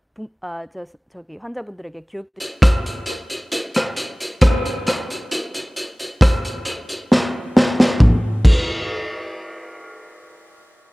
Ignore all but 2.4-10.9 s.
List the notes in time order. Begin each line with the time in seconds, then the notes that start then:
2.40 closed hi-hat
2.62 kick, cross-stick, closed hi-hat
2.86 closed hi-hat
3.06 closed hi-hat
3.30 closed hi-hat
3.52 closed hi-hat
3.74 cross-stick, closed hi-hat
3.96 closed hi-hat
4.20 closed hi-hat
4.41 kick, cross-stick, closed hi-hat
4.65 closed hi-hat
4.87 cross-stick, closed hi-hat
5.10 closed hi-hat
5.31 closed hi-hat
5.54 closed hi-hat
5.76 closed hi-hat
5.99 closed hi-hat
6.21 kick, cross-stick, closed hi-hat
6.45 closed hi-hat
6.65 closed hi-hat
6.89 closed hi-hat
7.12 snare
7.57 snare
7.80 snare
8.00 kick, mid tom
8.45 kick, crash